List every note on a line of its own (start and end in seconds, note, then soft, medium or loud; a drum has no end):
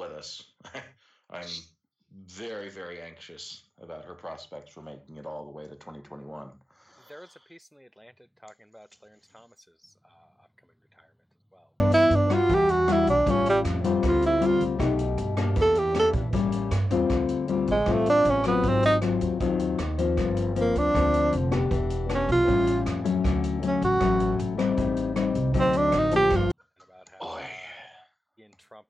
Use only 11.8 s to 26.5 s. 11.80 12.08 G2 medium
11.80 12.47 G2 medium
11.80 12.27 E3 medium
11.80 12.27 B3 medium
11.80 11.93 D4 medium
11.80 12.27 D4 medium
11.92 12.17 E4 loud
11.92 closed hi-hat soft
12.10 12.46 G2 medium
12.10 closed hi-hat soft
12.15 12.35 D4 medium
12.29 12.84 G3 medium
12.29 12.85 D4 medium
12.29 12.85 F#4 medium
12.29 cross-stick medium
12.29 closed hi-hat soft
12.34 12.56 F4 loud
12.49 13.03 E2 medium
12.49 13.25 E3 medium
12.49 kick medium
12.49 closed hi-hat medium
12.54 12.72 G4 loud
12.69 12.93 F#4 medium
12.69 closed hi-hat soft
12.88 13.12 G3 medium
12.88 13.13 D4 medium
12.88 13.13 F#4 medium
12.88 cross-stick medium
12.88 closed hi-hat soft
12.92 13.09 E4 medium
13.07 13.25 B1 medium
13.07 13.32 D4 medium
13.07 closed hi-hat soft
13.26 13.62 A1 medium
13.26 14.01 A2 medium
13.26 13.81 G3 medium
13.26 13.81 C#4 medium
13.26 13.81 F4 medium
13.26 kick medium
13.26 closed hi-hat medium
13.31 13.48 C#4 medium
13.46 13.60 G3 medium
13.46 closed hi-hat soft
13.65 14.00 F2 medium
13.65 cross-stick medium
13.65 closed hi-hat soft
13.84 14.38 G3 medium
13.84 14.39 C4 medium
13.84 14.39 F4 medium
13.84 closed hi-hat soft
14.03 14.57 D2 medium
14.03 14.78 D3 medium
14.03 kick medium
14.03 cross-stick medium
14.03 closed hi-hat medium
14.08 14.23 F4 medium
14.22 14.48 E4 medium
14.22 closed hi-hat soft
14.41 14.76 G3 medium
14.41 14.77 C4 medium
14.41 14.77 F4 medium
14.41 closed hi-hat soft
14.46 14.63 F4 medium
14.61 14.78 D2 medium
14.61 closed hi-hat soft
14.79 15.16 B1 medium
14.79 15.54 B2 medium
14.79 15.34 A3 medium
14.79 15.34 D#4 medium
14.79 15.34 G4 medium
14.79 kick medium
14.79 cross-stick medium
14.79 closed hi-hat medium
14.99 closed hi-hat soft
15.18 15.54 G2 medium
15.18 closed hi-hat soft
15.37 15.92 A#3 medium
15.37 15.92 D4 medium
15.37 15.92 G4 medium
15.37 cross-stick medium
15.37 closed hi-hat soft
15.56 16.10 E2 medium
15.56 16.31 E3 medium
15.56 kick medium
15.56 closed hi-hat medium
15.61 15.80 A4 medium
15.75 15.96 G4 medium
15.75 closed hi-hat soft
15.95 16.20 A#3 medium
15.95 16.20 D4 medium
15.95 16.20 G4 medium
15.95 cross-stick medium
15.95 closed hi-hat soft
15.99 16.10 A4 medium
16.13 16.32 A#2 medium
16.13 kick medium
16.13 closed hi-hat soft
16.33 16.69 A1 medium
16.33 17.08 A2 medium
16.33 16.72 G3 medium
16.33 16.72 A#3 medium
16.33 16.72 C#4 medium
16.33 kick medium
16.33 closed hi-hat medium
16.52 closed hi-hat soft
16.71 16.89 G2 medium
16.71 cross-stick medium
16.71 closed hi-hat soft
16.90 17.08 E2 medium
16.90 17.45 G3 medium
16.90 17.46 C4 medium
16.90 17.46 F4 medium
16.90 closed hi-hat soft
17.10 17.64 D2 medium
17.10 17.85 D3 soft
17.10 kick medium
17.10 cross-stick medium
17.10 closed hi-hat medium
17.29 closed hi-hat soft
17.48 17.73 G3 medium
17.48 17.74 C4 medium
17.48 17.74 F4 medium
17.48 closed hi-hat soft
17.67 17.86 A1 medium
17.67 17.94 G#3 medium
17.67 closed hi-hat soft
17.86 18.22 A1 medium
17.86 18.62 A2 medium
17.86 18.41 G3 medium
17.86 18.42 C4 medium
17.86 18.42 F4 medium
17.86 kick medium
17.86 cross-stick medium
17.86 closed hi-hat medium
17.92 18.09 A3 medium
18.06 18.32 D4 loud
18.06 closed hi-hat soft
18.25 18.61 A1 medium
18.25 closed hi-hat soft
18.30 18.47 C#4 medium
18.44 19.00 F#3 medium
18.44 18.70 B3 medium
18.44 19.00 C4 medium
18.44 19.00 F4 medium
18.44 cross-stick medium
18.44 closed hi-hat soft
18.63 19.17 G#1 medium
18.63 19.39 G#2 medium
18.63 kick medium
18.63 closed hi-hat medium
18.68 18.85 C4 medium
18.83 18.96 D#4 medium
18.83 closed hi-hat soft
19.02 19.37 F#3 medium
19.02 19.37 C4 medium
19.02 19.38 F4 medium
19.02 cross-stick medium
19.02 closed hi-hat soft
19.21 19.39 D#2 medium
19.21 closed hi-hat soft
19.40 19.76 D#2 medium
19.40 20.15 D#3 medium
19.40 19.79 F#3 medium
19.40 19.79 C4 medium
19.40 19.79 F4 medium
19.40 kick medium
19.40 closed hi-hat medium
19.59 closed hi-hat soft
19.78 20.15 D#2 medium
19.78 cross-stick medium
19.78 closed hi-hat soft
19.98 20.53 F3 medium
19.98 20.53 A#3 medium
19.98 20.53 C4 medium
19.98 closed hi-hat soft
20.17 20.71 G1 medium
20.17 20.92 G2 medium
20.17 kick medium
20.17 cross-stick medium
20.17 closed hi-hat medium
20.37 closed hi-hat soft
20.56 20.91 F3 medium
20.56 20.91 A#3 medium
20.56 20.91 C4 medium
20.56 closed hi-hat soft
20.61 20.80 A#3 medium
20.75 20.93 D2 medium
20.75 21.34 D4 loud
20.75 closed hi-hat soft
20.95 21.30 D2 medium
20.95 21.69 D3 medium
20.95 21.49 F3 medium
20.95 21.49 A#3 medium
20.95 21.49 C4 medium
20.95 kick medium
20.95 cross-stick medium
20.95 closed hi-hat medium
21.14 closed hi-hat soft
21.33 21.68 F1 medium
21.33 closed hi-hat soft
21.51 22.06 B3 medium
21.51 22.06 D4 medium
21.51 22.07 G4 medium
21.51 cross-stick medium
21.51 closed hi-hat soft
21.71 22.25 E1 medium
21.71 22.46 E3 medium
21.71 kick medium
21.71 closed hi-hat medium
21.90 closed hi-hat soft
22.09 22.45 B3 medium
22.09 22.45 D4 medium
22.09 22.45 G4 medium
22.09 cross-stick medium
22.09 closed hi-hat soft
22.14 22.30 C#4 medium
22.29 22.46 B1 medium
22.29 22.84 F4 medium
22.29 kick medium
22.29 closed hi-hat soft
22.47 22.83 A1 medium
22.47 23.22 A2 medium
22.47 23.02 G3 medium
22.47 23.02 C#4 medium
22.47 23.02 F4 medium
22.47 kick medium
22.47 closed hi-hat medium
22.67 closed hi-hat soft
22.86 23.22 F2 medium
22.86 cross-stick medium
22.86 closed hi-hat soft
23.04 23.59 F#3 medium
23.04 23.59 A3 medium
23.04 23.60 C#4 medium
23.04 closed hi-hat soft
23.24 23.78 D2 medium
23.24 23.99 D3 medium
23.24 kick medium
23.24 cross-stick medium
23.24 closed hi-hat medium
23.44 closed hi-hat soft
23.62 23.98 F#3 medium
23.62 23.98 A3 medium
23.62 23.98 C#4 medium
23.62 closed hi-hat soft
23.67 23.83 C#4 medium
23.82 24.00 A1 medium
23.82 24.37 F#4 medium
23.82 closed hi-hat soft
24.00 24.36 A1 medium
24.00 24.75 A2 medium
24.00 24.55 F#3 medium
24.00 24.55 A3 medium
24.00 24.56 C#4 medium
24.00 kick medium
24.00 cross-stick medium
24.00 closed hi-hat medium
24.20 closed hi-hat soft
24.39 24.75 A1 medium
24.39 closed hi-hat soft
24.58 25.13 G3 medium
24.58 25.13 C4 medium
24.58 25.13 D#4 medium
24.58 cross-stick medium
24.58 closed hi-hat soft
24.77 25.31 A1 medium
24.77 25.52 A2 medium
24.77 kick medium
24.77 closed hi-hat medium
24.97 closed hi-hat soft
25.15 25.51 G3 medium
25.15 25.51 C4 medium
25.15 25.52 D#4 medium
25.15 cross-stick medium
25.15 closed hi-hat soft
25.35 25.53 C2 medium
25.35 closed hi-hat soft
25.54 25.90 D2 medium
25.54 26.29 D3 medium
25.54 26.09 F#3 medium
25.54 26.09 C4 medium
25.54 26.09 D#4 medium
25.54 kick medium
25.54 closed hi-hat medium
25.60 25.78 C4 medium
25.73 26.00 D4 medium
25.73 closed hi-hat soft
25.92 26.28 A1 medium
25.92 cross-stick medium
25.92 closed hi-hat soft
25.98 26.15 D#4 medium
26.11 26.52 F3 medium
26.11 26.52 A#3 medium
26.11 26.52 D4 medium
26.11 closed hi-hat soft
26.16 26.37 G4 loud
26.30 26.52 G1 medium
26.30 26.52 G2 medium
26.30 kick medium
26.30 cross-stick medium
26.30 closed hi-hat medium
26.36 26.52 F4 medium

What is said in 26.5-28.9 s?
and about how Boy. uh, he and Trump